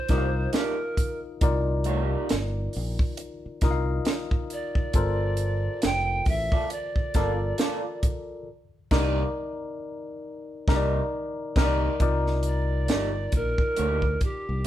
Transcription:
0.00 0.50 C5 medium
0.09 0.46 C2 medium
0.09 0.26 A#3 medium
0.09 0.26 D#4 medium
0.09 1.35 D#4 medium
0.09 1.35 F4 medium
0.09 0.26 G4 medium
0.09 1.36 A#4 medium
0.09 0.26 D5 medium
0.09 0.18 D#5 medium
0.09 kick medium
0.09 snare soft
0.09 closed hi-hat medium
0.18 1.39 F5 medium
0.53 0.74 A#3 medium
0.53 0.74 D#4 medium
0.53 0.75 G4 medium
0.53 1.20 A#4 medium
0.53 0.75 D5 medium
0.53 snare loud
0.53 closed hi-hat medium
0.97 kick medium
0.97 closed hi-hat medium
1.41 2.15 C2 loud
1.41 3.09 D#4 medium
1.41 3.10 F4 medium
1.41 3.10 A#4 medium
1.41 3.10 D5 medium
1.41 kick loud
1.41 closed hi-hat medium
1.84 2.02 A3 medium
1.84 2.03 D4 medium
1.84 2.04 F#4 medium
1.84 2.04 C#5 medium
1.84 closed hi-hat medium
2.02 2.27 A#3 medium
2.02 2.27 D#4 medium
2.02 2.27 G4 medium
2.02 2.28 D5 medium
2.29 2.67 G1 medium
2.29 snare loud
2.29 closed hi-hat medium
2.73 2.96 A#1 medium
2.73 open hi-hat medium
2.99 kick loud
3.17 closed hi-hat medium
3.46 muted fingered electric bass stroke soft
3.61 3.99 C2 medium
3.61 4.88 D#4 medium
3.61 4.88 F4 medium
3.61 4.89 A#4 medium
3.61 3.71 D#5 medium
3.61 kick medium
3.61 snare soft
3.61 closed hi-hat medium
3.71 4.92 F5 medium
4.05 snare loud
4.05 closed hi-hat medium
4.31 kick medium
4.50 5.86 D5 loud
4.50 closed hi-hat medium
4.75 kick medium
4.93 5.67 G1 loud
4.93 6.62 F4 medium
4.93 6.63 A4 medium
4.93 6.63 A#4 medium
4.93 6.63 C5 medium
4.93 kick loud
4.93 closed hi-hat medium
5.37 closed hi-hat medium
5.82 6.20 F1 medium
5.82 6.28 G5 loud
5.82 snare loud
5.82 closed hi-hat medium
6.26 6.48 A1 medium
6.26 6.73 E5 medium
6.26 kick medium
6.26 open hi-hat soft
6.52 6.65 A#3 soft
6.52 6.65 F4 medium
6.52 6.65 A4 medium
6.52 6.65 D5 medium
6.52 kick medium
6.70 8.04 D5 medium
6.70 closed hi-hat medium
6.96 muted fingered electric bass stroke soft
6.96 kick medium
7.14 7.52 G1 medium
7.14 7.31 A#3 medium
7.14 8.41 F4 medium
7.14 7.32 F4 medium
7.14 8.41 A4 medium
7.14 7.32 A4 medium
7.14 8.41 A#4 medium
7.14 8.42 D5 medium
7.14 7.33 D5 medium
7.14 kick medium
7.14 snare soft
7.14 closed hi-hat medium
7.58 7.80 A#3 medium
7.58 7.81 F4 medium
7.58 7.81 A4 medium
7.58 7.81 D5 medium
7.58 snare loud
7.58 closed hi-hat medium
8.03 kick medium
8.03 closed hi-hat medium
8.91 9.23 C2 loud
8.91 9.23 A#3 medium
8.91 9.23 D#4 loud
8.91 9.23 D#4 medium
8.91 9.23 G4 medium
8.91 9.23 A#4 medium
8.91 9.23 D5 medium
8.91 kick loud
8.91 snare loud
8.91 crash medium
10.68 11.00 C2 loud
10.68 10.99 A#3 medium
10.68 10.99 D#4 medium
10.68 11.00 D#4 medium
10.68 11.00 G4 medium
10.68 11.00 A#4 medium
10.68 11.00 D5 medium
10.68 kick loud
10.68 snare medium
10.76 11.04 D5 medium
11.56 11.88 C2 medium
11.56 11.88 A#3 medium
11.56 11.87 D#4 medium
11.56 11.88 D#4 medium
11.56 11.88 G4 medium
11.56 11.88 A#4 medium
11.56 11.89 D5 medium
11.56 kick loud
11.56 snare loud
11.56 crash medium
11.64 11.92 D5 medium
12.00 12.91 C2 medium
12.00 13.68 D#4 medium
12.00 13.69 F4 medium
12.00 13.69 A#4 medium
12.00 13.69 D5 medium
12.00 kick medium
12.00 closed hi-hat medium
12.26 snare soft
12.43 closed hi-hat medium
12.47 13.37 D5 loud
12.88 13.26 G1 medium
12.88 13.10 A#3 medium
12.88 13.10 D#4 medium
12.88 13.10 G4 medium
12.88 13.11 D5 medium
12.88 snare loud
12.88 closed hi-hat medium
13.32 13.54 A#1 medium
13.32 14.22 A#4 loud
13.32 kick medium
13.32 closed hi-hat medium
13.58 kick medium
13.77 14.15 D2 medium
13.77 14.00 A#3 medium
13.77 14.00 D#4 medium
13.77 14.01 G4 medium
13.77 14.01 D5 medium
13.77 closed hi-hat medium
14.02 kick medium
14.21 14.66 G4 medium
14.21 kick medium
14.21 closed hi-hat soft
14.49 14.63 C2 medium

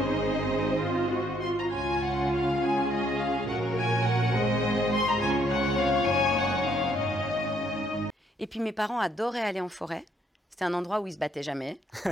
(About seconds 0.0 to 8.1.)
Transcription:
0.00 1.52 G#1 medium
0.00 1.42 C4 medium
0.00 0.72 D#4 medium
0.00 0.72 G#4 medium
0.00 1.23 C5 medium
0.00 1.38 D#5 medium
0.78 1.08 F4 medium
1.09 1.42 F#4 soft
1.41 1.73 F4 medium
1.41 1.48 C6 medium
1.59 1.65 A#5 medium
1.72 3.44 C#2 soft
1.72 3.45 C#3 soft
1.72 2.58 C#4 soft
1.72 2.57 F4 soft
1.72 2.58 F4 soft
1.72 2.03 G#5 medium
2.04 2.33 F#5 soft
2.34 2.62 F5 medium
2.60 3.47 C#4 soft
2.60 3.47 F4 soft
2.60 3.46 G#4 soft
2.60 2.91 G#5 medium
2.91 3.19 D#5 medium
3.19 3.49 F5 soft
3.47 4.33 A#1 soft
3.47 4.33 A#2 soft
3.47 4.33 C#4 soft
3.47 4.33 F#4 soft
3.47 4.33 A#4 medium
3.47 3.55 F#5 medium
3.77 4.05 G#5 medium
4.04 4.34 F#5 medium
4.35 5.21 G#1 soft
4.35 5.21 G#2 soft
4.35 5.21 C4 medium
4.35 5.21 G#4 medium
4.35 5.21 C5 medium
4.35 4.92 D#5 medium
4.93 5.06 C6 medium
5.08 5.21 A#5 medium
5.21 6.04 C#2 medium
5.21 6.04 C#3 soft
5.21 5.61 C#4 soft
5.21 6.04 F4 soft
5.21 6.99 C#5 medium
5.21 5.29 G#5 medium
5.50 5.78 F#5 medium
5.64 6.08 C4 soft
5.79 6.08 F5 medium
6.07 6.97 F#1 soft
6.07 6.97 F#2 soft
6.07 6.51 A#3 soft
6.07 6.97 D#4 soft
6.07 6.38 G#5 medium
6.37 6.68 F#5 medium
6.52 6.98 C4 soft
6.66 6.98 F5 medium
6.98 7.89 G#1 soft
6.98 7.89 G#2 soft
6.98 7.91 C#4 soft
6.98 7.89 D#4 soft
6.98 7.88 D#5 medium
6.98 8.10 D#5 soft
7.90 8.10 G#1 soft
7.90 8.10 G#2 soft
7.90 8.10 D#4 soft

